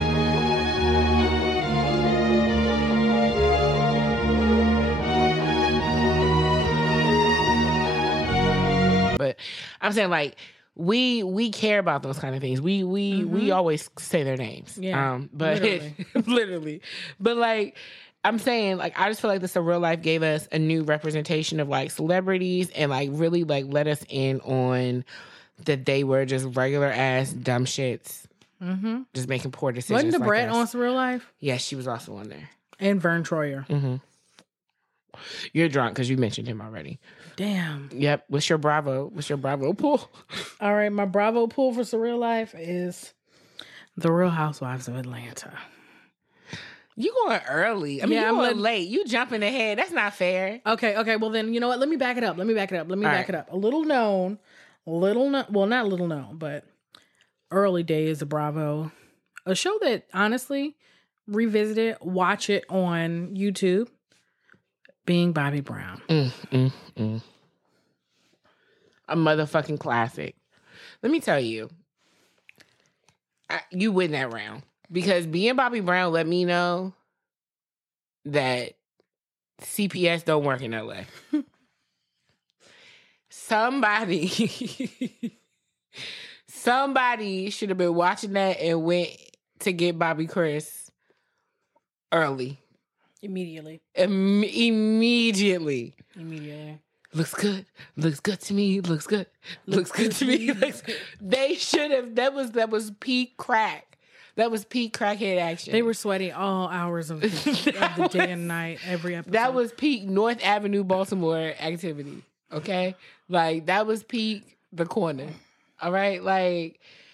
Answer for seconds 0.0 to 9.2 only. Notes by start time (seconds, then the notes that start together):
Already playing: D#2 D#4 G#4 A#4 G#5
0.15 F#4 D#5
0.35 D#4 F#4 A#4
0.57 F#4 D#5
0.78 D#2 D#4 A#4
1.00 F#4 D#5
1.19 D#4 A#4 F#5
1.44 F#4 D#5
1.62 D2 F4 A#4 F5
1.84 G#4 D5
2.05 F4 A#4 D#5
2.28 G#4 D5
2.48 D2 F4 A#4 D5
2.69 G#4 D5
2.90 F4 A#4 F5
3.11 G#4 D5
3.32 D2 F4 G#4 A#4
3.53 G#4 D5
3.73 F4 A#4
3.94 G#4 D5
4.16 D2 F4 A#4
4.38 G#4 D5
4.58 F4 A#4
4.79 G#4 D5
5.00 D#2 D#4 F#4 A#4 F#5
5.21 F#4 D#5
5.41 D#4 A#4 G#5
5.61 F#4 D#5
5.81 D#2 D#4 F#4 A#4 A#5
6.03 F#4 D#5
6.22 D#4 A#4 B5
6.43 F#4 D#5
6.64 D#2 D#4 A#4 A#5
6.84 F#4 D#5
7.04 D#4 G#4 A#4
7.25 F#4 D#5
7.44 D#2 D#4 F#4 A#4
7.65 F#4 D#5
7.86 D#4 A#4 G#5
8.08 F#4 D#5
8.24 F#1 F#2 A#4 F#5
8.28 F#4 A#4
8.48 D#4 F#4
8.66 F#4 A#4 F5
8.88 D#4 F#4
9.08 F#1 F#2 F#4 A#4 B4 D#5